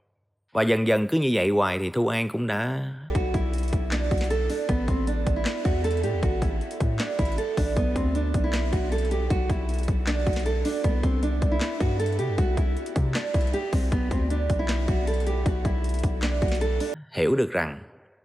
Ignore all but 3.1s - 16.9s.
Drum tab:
HH |x-----------x-----------x--x--x--x--x-----------x-----------x---x---x---x-----------o-----------|x-----------x-----------x-----------x-----------x-----------x-----------x---x---x---x-----------|x-----------x-----------x-----x-----x-----------x-----------x---x---x---x-----------o-----------|x-----------x-----------x-----------x-----------x-----------x-----------x---x---x---x-----------|
CP |------------------------------------------------x-----------------------------------------------|------------------------------------------------x-----------------------------------------------|------------------------------------------------x-----------------------------------------------|------------------------------------------------x-----------------------------------------------|
SD |------------------------------------------------o-----------------o-----------------------------|------------------------------------------------o-----------------------------------------------|------------------------------------------------o-----------------------------------------------|------------------------------------------------o-----------------------------------------------|
BD |o-----------o-----------------------o-----------------------o-----------------------------------|o-----------o-----------------------o-----------------------o-----------------------------------|o-----------o-----------------------o-----------------------o-----------------------o-----------|o-----------o-----------------------o-----------------------o-----------------------------------|

HH |x-----------x-----------x--x--x--x--x-----------x-----------x---x---x---x-----------o-----------|x-----------x-----------x-----------x-----------x-----------x-----------x---x---x---x-----------|x-----------x-----------x-----x-----x-----------x-----------x---x---x---x-----------o-----------|x-----------x-----------x-----------x-----------x-----------x-----------x---x---x---x-----------|
CP |------------------------------------------------x-----------------------------------------------|------------------------------------------------x-----------------------------------------------|------------------------------------------------x-----------------------------------------------|------------------------------------------------x-----------------------------------------------|
SD |------------------------------------------------o-----------------o-----------------------------|------------------------------------------------o-----------------------------------------------|------------------------------------------------o-----------------------------------------------|------------------------------------------------o-----------------------------------------------|
BD |o-----------o-----------------------o-----------------------o-----------------------------------|o-----------o-----------------------o-----------------------o-----------------------------------|o-----------o-----------------------o-----------------------o-----------------------o-----------|o-----------o-----------------------o-----------------------o-----------------------------------|

HH |x-----------x-----------x--x--x--x--x-----------x-----------x---x---x---x-----------o-----------|
CP |------------------------------------------------x-----------------------------------------------|
SD |------------------------------------------------o-----------------o-----------------------------|
BD |o-----------o-----------------------o-----------------------o-----------------------------------|